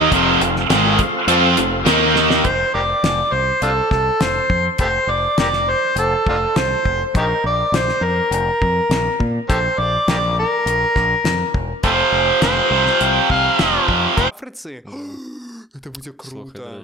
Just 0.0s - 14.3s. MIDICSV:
0, 0, Header, 1, 6, 480
1, 0, Start_track
1, 0, Key_signature, -1, "major"
1, 0, Tempo, 585938
1, 93, Time_signature, 4, 2, 24, 8
1, 11722, End_track
2, 0, Start_track
2, 0, Title_t, "Harmonica"
2, 0, Program_c, 0, 22
2, 2006, Note_on_c, 0, 72, 98
2, 2229, Note_off_c, 0, 72, 0
2, 2247, Note_on_c, 0, 67, 64
2, 2247, Note_on_c, 0, 70, 64
2, 2247, Note_on_c, 0, 74, 92
2, 2298, Note_off_c, 0, 70, 0
2, 2315, Note_off_c, 0, 67, 0
2, 2470, Note_off_c, 0, 74, 0
2, 2494, Note_on_c, 0, 74, 97
2, 2729, Note_on_c, 0, 72, 89
2, 2741, Note_off_c, 0, 74, 0
2, 2968, Note_off_c, 0, 72, 0
2, 2972, Note_on_c, 0, 62, 60
2, 2972, Note_on_c, 0, 65, 60
2, 2972, Note_on_c, 0, 69, 85
2, 3024, Note_off_c, 0, 62, 0
2, 3042, Note_off_c, 0, 65, 0
2, 3193, Note_off_c, 0, 69, 0
2, 3210, Note_on_c, 0, 69, 77
2, 3458, Note_on_c, 0, 72, 93
2, 3470, Note_off_c, 0, 69, 0
2, 3814, Note_off_c, 0, 72, 0
2, 3940, Note_on_c, 0, 67, 66
2, 3940, Note_on_c, 0, 69, 66
2, 3940, Note_on_c, 0, 72, 94
2, 3990, Note_off_c, 0, 69, 0
2, 3993, Note_off_c, 0, 67, 0
2, 4179, Note_on_c, 0, 74, 90
2, 4192, Note_off_c, 0, 72, 0
2, 4415, Note_off_c, 0, 74, 0
2, 4420, Note_on_c, 0, 67, 63
2, 4420, Note_on_c, 0, 70, 63
2, 4420, Note_on_c, 0, 74, 89
2, 4483, Note_off_c, 0, 70, 0
2, 4494, Note_off_c, 0, 67, 0
2, 4666, Note_on_c, 0, 72, 91
2, 4678, Note_off_c, 0, 74, 0
2, 4899, Note_off_c, 0, 72, 0
2, 4905, Note_on_c, 0, 69, 81
2, 5123, Note_off_c, 0, 69, 0
2, 5153, Note_on_c, 0, 62, 56
2, 5153, Note_on_c, 0, 65, 56
2, 5153, Note_on_c, 0, 69, 80
2, 5212, Note_off_c, 0, 62, 0
2, 5219, Note_off_c, 0, 65, 0
2, 5394, Note_on_c, 0, 72, 93
2, 5406, Note_off_c, 0, 69, 0
2, 5745, Note_off_c, 0, 72, 0
2, 5877, Note_on_c, 0, 63, 59
2, 5877, Note_on_c, 0, 67, 59
2, 5877, Note_on_c, 0, 70, 85
2, 5929, Note_off_c, 0, 67, 0
2, 5944, Note_off_c, 0, 63, 0
2, 6091, Note_off_c, 0, 70, 0
2, 6114, Note_on_c, 0, 74, 87
2, 6356, Note_on_c, 0, 72, 88
2, 6368, Note_off_c, 0, 74, 0
2, 6583, Note_on_c, 0, 70, 81
2, 6596, Note_off_c, 0, 72, 0
2, 6821, Note_off_c, 0, 70, 0
2, 6829, Note_on_c, 0, 70, 77
2, 7512, Note_off_c, 0, 70, 0
2, 7781, Note_on_c, 0, 67, 62
2, 7781, Note_on_c, 0, 69, 62
2, 7781, Note_on_c, 0, 72, 89
2, 7848, Note_off_c, 0, 67, 0
2, 7849, Note_off_c, 0, 69, 0
2, 8018, Note_on_c, 0, 74, 94
2, 8031, Note_off_c, 0, 72, 0
2, 8259, Note_off_c, 0, 74, 0
2, 8271, Note_on_c, 0, 67, 68
2, 8271, Note_on_c, 0, 70, 68
2, 8271, Note_on_c, 0, 74, 97
2, 8326, Note_off_c, 0, 70, 0
2, 8334, Note_off_c, 0, 67, 0
2, 8489, Note_off_c, 0, 74, 0
2, 8515, Note_on_c, 0, 70, 90
2, 9433, Note_off_c, 0, 70, 0
2, 9704, Note_on_c, 0, 67, 56
2, 9704, Note_on_c, 0, 69, 56
2, 9704, Note_on_c, 0, 72, 80
2, 9757, Note_off_c, 0, 69, 0
2, 9774, Note_off_c, 0, 67, 0
2, 10148, Note_off_c, 0, 72, 0
2, 10183, Note_on_c, 0, 72, 85
2, 10671, Note_on_c, 0, 79, 94
2, 10684, Note_off_c, 0, 72, 0
2, 10899, Note_off_c, 0, 79, 0
2, 10904, Note_on_c, 0, 77, 91
2, 11346, Note_off_c, 0, 77, 0
2, 11611, Note_on_c, 0, 72, 91
2, 11722, Note_off_c, 0, 72, 0
2, 11722, End_track
3, 0, Start_track
3, 0, Title_t, "Tonewheel organ"
3, 0, Program_c, 1, 16
3, 0, Note_on_c, 1, 63, 71
3, 0, Note_on_c, 1, 70, 72
3, 0, Note_on_c, 1, 75, 73
3, 93, Note_off_c, 1, 63, 0
3, 93, Note_off_c, 1, 70, 0
3, 97, Note_off_c, 1, 75, 0
3, 103, Note_on_c, 1, 60, 67
3, 103, Note_on_c, 1, 69, 67
3, 105, Note_on_c, 1, 77, 70
3, 110, Note_on_c, 1, 65, 67
3, 1518, Note_off_c, 1, 60, 0
3, 1519, Note_off_c, 1, 69, 0
3, 1520, Note_off_c, 1, 77, 0
3, 1522, Note_off_c, 1, 65, 0
3, 1522, Note_on_c, 1, 75, 69
3, 1524, Note_on_c, 1, 70, 70
3, 1528, Note_on_c, 1, 63, 68
3, 1999, Note_off_c, 1, 75, 0
3, 2000, Note_off_c, 1, 70, 0
3, 2002, Note_off_c, 1, 63, 0
3, 11722, End_track
4, 0, Start_track
4, 0, Title_t, "Distorted electric guitar"
4, 0, Program_c, 2, 30
4, 0, Note_on_c, 2, 51, 91
4, 0, Note_on_c, 2, 58, 89
4, 0, Note_on_c, 2, 63, 99
4, 87, Note_off_c, 2, 51, 0
4, 88, Note_off_c, 2, 58, 0
4, 90, Note_off_c, 2, 63, 0
4, 93, Note_on_c, 2, 41, 92
4, 101, Note_on_c, 2, 48, 96
4, 104, Note_on_c, 2, 53, 111
4, 325, Note_off_c, 2, 41, 0
4, 329, Note_off_c, 2, 48, 0
4, 331, Note_off_c, 2, 53, 0
4, 336, Note_on_c, 2, 41, 60
4, 339, Note_on_c, 2, 48, 71
4, 525, Note_off_c, 2, 41, 0
4, 527, Note_off_c, 2, 48, 0
4, 573, Note_on_c, 2, 44, 96
4, 577, Note_on_c, 2, 51, 96
4, 581, Note_on_c, 2, 56, 94
4, 804, Note_off_c, 2, 44, 0
4, 806, Note_off_c, 2, 51, 0
4, 808, Note_off_c, 2, 56, 0
4, 1053, Note_on_c, 2, 53, 89
4, 1055, Note_on_c, 2, 60, 88
4, 1061, Note_on_c, 2, 65, 98
4, 1283, Note_off_c, 2, 53, 0
4, 1284, Note_off_c, 2, 60, 0
4, 1287, Note_off_c, 2, 65, 0
4, 1292, Note_on_c, 2, 41, 60
4, 1297, Note_on_c, 2, 48, 65
4, 1482, Note_off_c, 2, 41, 0
4, 1484, Note_off_c, 2, 48, 0
4, 1526, Note_on_c, 2, 51, 96
4, 1534, Note_on_c, 2, 58, 102
4, 1536, Note_on_c, 2, 63, 101
4, 1999, Note_off_c, 2, 51, 0
4, 2003, Note_off_c, 2, 58, 0
4, 2004, Note_off_c, 2, 63, 0
4, 9699, Note_on_c, 2, 41, 80
4, 9713, Note_on_c, 2, 48, 86
4, 9724, Note_on_c, 2, 53, 93
4, 10409, Note_off_c, 2, 48, 0
4, 10417, Note_off_c, 2, 53, 0
4, 10420, Note_on_c, 2, 53, 77
4, 10432, Note_on_c, 2, 48, 71
4, 10440, Note_off_c, 2, 41, 0
4, 10443, Note_on_c, 2, 41, 62
4, 11122, Note_off_c, 2, 41, 0
4, 11122, Note_off_c, 2, 53, 0
4, 11128, Note_off_c, 2, 48, 0
4, 11132, Note_on_c, 2, 41, 70
4, 11143, Note_on_c, 2, 48, 79
4, 11152, Note_on_c, 2, 53, 83
4, 11597, Note_off_c, 2, 41, 0
4, 11603, Note_off_c, 2, 48, 0
4, 11607, Note_off_c, 2, 53, 0
4, 11612, Note_on_c, 2, 41, 82
4, 11619, Note_on_c, 2, 48, 88
4, 11632, Note_on_c, 2, 53, 99
4, 11722, Note_off_c, 2, 41, 0
4, 11722, Note_off_c, 2, 48, 0
4, 11722, Note_off_c, 2, 53, 0
4, 11722, End_track
5, 0, Start_track
5, 0, Title_t, "Fingered electric bass"
5, 0, Program_c, 3, 33
5, 96, Note_on_c, 3, 29, 97
5, 317, Note_off_c, 3, 29, 0
5, 334, Note_on_c, 3, 29, 77
5, 555, Note_off_c, 3, 29, 0
5, 574, Note_on_c, 3, 32, 96
5, 795, Note_off_c, 3, 32, 0
5, 1044, Note_on_c, 3, 41, 98
5, 1269, Note_off_c, 3, 41, 0
5, 1294, Note_on_c, 3, 29, 89
5, 1514, Note_off_c, 3, 29, 0
5, 1523, Note_on_c, 3, 39, 89
5, 1972, Note_off_c, 3, 39, 0
5, 2004, Note_on_c, 3, 29, 81
5, 2150, Note_off_c, 3, 29, 0
5, 2249, Note_on_c, 3, 29, 86
5, 2393, Note_off_c, 3, 29, 0
5, 2484, Note_on_c, 3, 29, 84
5, 2630, Note_off_c, 3, 29, 0
5, 2721, Note_on_c, 3, 36, 79
5, 2868, Note_off_c, 3, 36, 0
5, 2964, Note_on_c, 3, 36, 85
5, 3110, Note_off_c, 3, 36, 0
5, 3203, Note_on_c, 3, 36, 86
5, 3350, Note_off_c, 3, 36, 0
5, 3445, Note_on_c, 3, 29, 80
5, 3591, Note_off_c, 3, 29, 0
5, 3684, Note_on_c, 3, 41, 75
5, 3831, Note_off_c, 3, 41, 0
5, 3924, Note_on_c, 3, 29, 84
5, 4072, Note_off_c, 3, 29, 0
5, 4155, Note_on_c, 3, 29, 78
5, 4305, Note_off_c, 3, 29, 0
5, 4404, Note_on_c, 3, 29, 87
5, 4697, Note_off_c, 3, 29, 0
5, 4881, Note_on_c, 3, 29, 85
5, 5030, Note_off_c, 3, 29, 0
5, 5135, Note_on_c, 3, 29, 93
5, 5280, Note_off_c, 3, 29, 0
5, 5374, Note_on_c, 3, 36, 83
5, 5520, Note_off_c, 3, 36, 0
5, 5612, Note_on_c, 3, 29, 83
5, 5759, Note_off_c, 3, 29, 0
5, 5851, Note_on_c, 3, 34, 93
5, 5998, Note_off_c, 3, 34, 0
5, 6094, Note_on_c, 3, 34, 84
5, 6240, Note_off_c, 3, 34, 0
5, 6325, Note_on_c, 3, 34, 87
5, 6474, Note_off_c, 3, 34, 0
5, 6563, Note_on_c, 3, 41, 88
5, 6713, Note_off_c, 3, 41, 0
5, 6807, Note_on_c, 3, 29, 90
5, 6956, Note_off_c, 3, 29, 0
5, 7056, Note_on_c, 3, 41, 92
5, 7202, Note_off_c, 3, 41, 0
5, 7286, Note_on_c, 3, 34, 81
5, 7435, Note_off_c, 3, 34, 0
5, 7534, Note_on_c, 3, 46, 78
5, 7681, Note_off_c, 3, 46, 0
5, 7776, Note_on_c, 3, 34, 88
5, 7922, Note_off_c, 3, 34, 0
5, 8013, Note_on_c, 3, 34, 82
5, 8160, Note_off_c, 3, 34, 0
5, 8255, Note_on_c, 3, 34, 88
5, 8547, Note_off_c, 3, 34, 0
5, 8732, Note_on_c, 3, 34, 84
5, 8879, Note_off_c, 3, 34, 0
5, 8975, Note_on_c, 3, 34, 89
5, 9121, Note_off_c, 3, 34, 0
5, 9211, Note_on_c, 3, 41, 79
5, 9358, Note_off_c, 3, 41, 0
5, 9455, Note_on_c, 3, 28, 81
5, 9601, Note_off_c, 3, 28, 0
5, 9694, Note_on_c, 3, 29, 84
5, 9840, Note_off_c, 3, 29, 0
5, 9930, Note_on_c, 3, 29, 83
5, 10078, Note_off_c, 3, 29, 0
5, 10171, Note_on_c, 3, 29, 86
5, 10318, Note_off_c, 3, 29, 0
5, 10409, Note_on_c, 3, 36, 81
5, 10556, Note_off_c, 3, 36, 0
5, 10656, Note_on_c, 3, 36, 86
5, 10801, Note_off_c, 3, 36, 0
5, 10894, Note_on_c, 3, 36, 91
5, 11039, Note_off_c, 3, 36, 0
5, 11139, Note_on_c, 3, 29, 83
5, 11282, Note_off_c, 3, 29, 0
5, 11371, Note_on_c, 3, 41, 79
5, 11517, Note_off_c, 3, 41, 0
5, 11610, Note_on_c, 3, 29, 86
5, 11722, Note_off_c, 3, 29, 0
5, 11722, End_track
6, 0, Start_track
6, 0, Title_t, "Drums"
6, 97, Note_on_c, 9, 36, 112
6, 98, Note_on_c, 9, 42, 94
6, 179, Note_off_c, 9, 36, 0
6, 180, Note_off_c, 9, 42, 0
6, 340, Note_on_c, 9, 42, 75
6, 422, Note_off_c, 9, 42, 0
6, 459, Note_on_c, 9, 38, 31
6, 541, Note_off_c, 9, 38, 0
6, 575, Note_on_c, 9, 42, 97
6, 576, Note_on_c, 9, 38, 110
6, 657, Note_off_c, 9, 42, 0
6, 658, Note_off_c, 9, 38, 0
6, 809, Note_on_c, 9, 42, 68
6, 811, Note_on_c, 9, 36, 85
6, 891, Note_off_c, 9, 42, 0
6, 893, Note_off_c, 9, 36, 0
6, 1049, Note_on_c, 9, 42, 89
6, 1131, Note_off_c, 9, 42, 0
6, 1288, Note_on_c, 9, 42, 69
6, 1370, Note_off_c, 9, 42, 0
6, 1528, Note_on_c, 9, 42, 88
6, 1529, Note_on_c, 9, 38, 110
6, 1610, Note_off_c, 9, 42, 0
6, 1611, Note_off_c, 9, 38, 0
6, 1767, Note_on_c, 9, 38, 65
6, 1849, Note_off_c, 9, 38, 0
6, 1888, Note_on_c, 9, 38, 88
6, 1970, Note_off_c, 9, 38, 0
6, 2004, Note_on_c, 9, 42, 55
6, 2006, Note_on_c, 9, 36, 97
6, 2086, Note_off_c, 9, 42, 0
6, 2088, Note_off_c, 9, 36, 0
6, 2489, Note_on_c, 9, 42, 62
6, 2490, Note_on_c, 9, 38, 103
6, 2571, Note_off_c, 9, 42, 0
6, 2572, Note_off_c, 9, 38, 0
6, 2965, Note_on_c, 9, 42, 57
6, 3047, Note_off_c, 9, 42, 0
6, 3205, Note_on_c, 9, 36, 78
6, 3208, Note_on_c, 9, 38, 31
6, 3287, Note_off_c, 9, 36, 0
6, 3290, Note_off_c, 9, 38, 0
6, 3445, Note_on_c, 9, 42, 60
6, 3446, Note_on_c, 9, 38, 100
6, 3527, Note_off_c, 9, 42, 0
6, 3528, Note_off_c, 9, 38, 0
6, 3685, Note_on_c, 9, 36, 77
6, 3767, Note_off_c, 9, 36, 0
6, 3919, Note_on_c, 9, 42, 55
6, 3924, Note_on_c, 9, 36, 98
6, 4001, Note_off_c, 9, 42, 0
6, 4006, Note_off_c, 9, 36, 0
6, 4405, Note_on_c, 9, 42, 58
6, 4406, Note_on_c, 9, 38, 106
6, 4487, Note_off_c, 9, 42, 0
6, 4488, Note_off_c, 9, 38, 0
6, 4530, Note_on_c, 9, 38, 30
6, 4612, Note_off_c, 9, 38, 0
6, 4887, Note_on_c, 9, 42, 54
6, 4969, Note_off_c, 9, 42, 0
6, 5132, Note_on_c, 9, 36, 84
6, 5214, Note_off_c, 9, 36, 0
6, 5375, Note_on_c, 9, 42, 53
6, 5376, Note_on_c, 9, 38, 102
6, 5457, Note_off_c, 9, 42, 0
6, 5458, Note_off_c, 9, 38, 0
6, 5615, Note_on_c, 9, 36, 80
6, 5697, Note_off_c, 9, 36, 0
6, 5857, Note_on_c, 9, 36, 105
6, 5857, Note_on_c, 9, 42, 51
6, 5939, Note_off_c, 9, 36, 0
6, 5939, Note_off_c, 9, 42, 0
6, 6340, Note_on_c, 9, 42, 60
6, 6341, Note_on_c, 9, 38, 99
6, 6422, Note_off_c, 9, 42, 0
6, 6423, Note_off_c, 9, 38, 0
6, 6459, Note_on_c, 9, 38, 30
6, 6541, Note_off_c, 9, 38, 0
6, 6818, Note_on_c, 9, 42, 59
6, 6900, Note_off_c, 9, 42, 0
6, 7059, Note_on_c, 9, 36, 81
6, 7141, Note_off_c, 9, 36, 0
6, 7300, Note_on_c, 9, 42, 60
6, 7301, Note_on_c, 9, 38, 101
6, 7382, Note_off_c, 9, 42, 0
6, 7383, Note_off_c, 9, 38, 0
6, 7539, Note_on_c, 9, 36, 82
6, 7621, Note_off_c, 9, 36, 0
6, 7779, Note_on_c, 9, 36, 104
6, 7780, Note_on_c, 9, 42, 63
6, 7861, Note_off_c, 9, 36, 0
6, 7862, Note_off_c, 9, 42, 0
6, 8259, Note_on_c, 9, 38, 101
6, 8259, Note_on_c, 9, 42, 60
6, 8341, Note_off_c, 9, 38, 0
6, 8341, Note_off_c, 9, 42, 0
6, 8742, Note_on_c, 9, 42, 55
6, 8824, Note_off_c, 9, 42, 0
6, 8978, Note_on_c, 9, 36, 81
6, 8978, Note_on_c, 9, 38, 31
6, 9060, Note_off_c, 9, 36, 0
6, 9060, Note_off_c, 9, 38, 0
6, 9217, Note_on_c, 9, 42, 53
6, 9218, Note_on_c, 9, 38, 94
6, 9299, Note_off_c, 9, 42, 0
6, 9300, Note_off_c, 9, 38, 0
6, 9457, Note_on_c, 9, 36, 80
6, 9539, Note_off_c, 9, 36, 0
6, 9694, Note_on_c, 9, 42, 56
6, 9697, Note_on_c, 9, 36, 98
6, 9776, Note_off_c, 9, 42, 0
6, 9779, Note_off_c, 9, 36, 0
6, 10174, Note_on_c, 9, 38, 102
6, 10174, Note_on_c, 9, 42, 56
6, 10255, Note_off_c, 9, 42, 0
6, 10256, Note_off_c, 9, 38, 0
6, 10536, Note_on_c, 9, 38, 32
6, 10618, Note_off_c, 9, 38, 0
6, 10654, Note_on_c, 9, 42, 57
6, 10736, Note_off_c, 9, 42, 0
6, 10895, Note_on_c, 9, 36, 78
6, 10977, Note_off_c, 9, 36, 0
6, 11134, Note_on_c, 9, 42, 54
6, 11135, Note_on_c, 9, 38, 101
6, 11216, Note_off_c, 9, 38, 0
6, 11216, Note_off_c, 9, 42, 0
6, 11374, Note_on_c, 9, 36, 77
6, 11456, Note_off_c, 9, 36, 0
6, 11612, Note_on_c, 9, 42, 61
6, 11613, Note_on_c, 9, 36, 104
6, 11694, Note_off_c, 9, 42, 0
6, 11695, Note_off_c, 9, 36, 0
6, 11722, End_track
0, 0, End_of_file